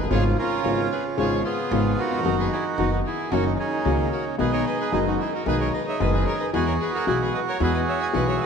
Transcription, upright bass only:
0.04 G1
0.11 G#1
0.65 G#1
1.18 G#1
1.71 G#1
2.25 F#1
2.78 F#1
3.32 F#1
3.85 C#2
4.39 B1
4.93 F#1
5.46 B1
6.00 F#1
6.54 E2
7.07 B1
7.60 E2
8.14 B1

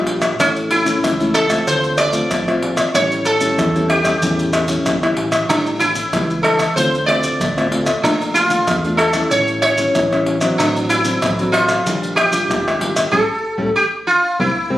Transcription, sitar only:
0.40 C#4
0.71 E4
1.34 A4
1.67 C5
1.98 D5
2.95 C#5
3.26 A4
3.90 G4
5.49 D4
5.79 E4
6.43 A4
6.76 C5
7.06 D5
8.03 D4
8.34 F4
8.97 A4
9.31 C#5
9.62 C#5
10.58 D4
10.89 E4
11.52 F4
12.16 G4
13.11 A4
13.76 G4
14.07 F4
14.40 E4

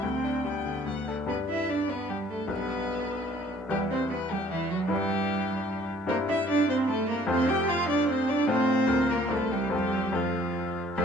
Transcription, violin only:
0.03 G5
0.45 G5
0.88 F#5
1.29 B4
1.49 E5
1.69 D5
1.90 B4
2.10 G4
2.30 A4
2.51 B4
3.71 G4
3.91 C5
4.11 B4
4.32 G4
4.51 E4
4.70 F#4
4.90 G4
6.09 A#4
6.29 E5
6.49 D5
6.69 C5
6.89 A4
7.09 A#4
7.29 C5
7.49 G5
7.69 F5
7.89 D5
8.09 C5
8.29 D5
8.50 C5
9.11 A#4
9.31 A4
9.52 G4
9.73 G4
10.15 F4
10.98 C5

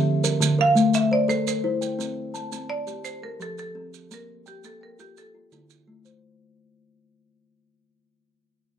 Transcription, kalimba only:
Already playing: D3
0.24 A#4
0.40 D3
0.59 A#4
0.75 A3
1.11 C5
1.28 A4 A#4
1.64 E4 C5
1.81 G5
1.99 C4
2.34 A5
2.52 C4
2.69 A5
2.87 G4
3.22 A4
3.40 F3 G4
3.75 C4 A4
4.11 A#3
4.46 G5
4.64 A#3
4.81 G5
4.99 F4
5.34 F4
5.52 D3 E4
5.88 A3 F4
6.05 C5

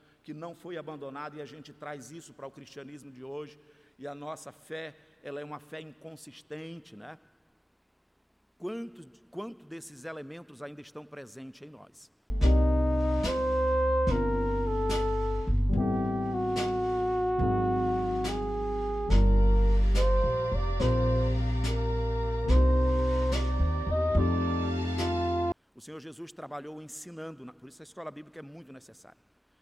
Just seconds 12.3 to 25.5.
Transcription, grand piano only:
Already playing: A3 B3 D4 F4 G4
12.42 A#3 C4 D#4 G4 D5
14.07 C4 D4 F4
15.69 G3 B3
15.74 C4 E4
15.80 A4
17.38 F#3 A#3 C4 D#4
17.42 G#4
19.08 G3 A#3 D4 F4
20.79 C4 F4 G4 A#4
22.44 A#3 C4
22.53 D#4 G4
24.16 A3 C4 D#4 F4 G4

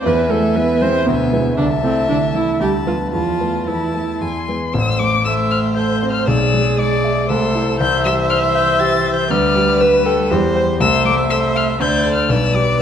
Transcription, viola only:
0.06 B4
0.31 A4
0.56 B4
0.81 C5
1.06 B3
1.57 D4
1.83 C4
2.09 D4
2.34 E4
2.61 G4
2.87 F4
3.13 F4
3.67 E4
5.25 E5
5.76 C5
6.27 G#4
7.30 A4
7.81 E5
9.31 D5
9.81 B4
10.06 A4
10.31 G4
10.56 C5
10.81 E5
11.81 C5
12.30 B4

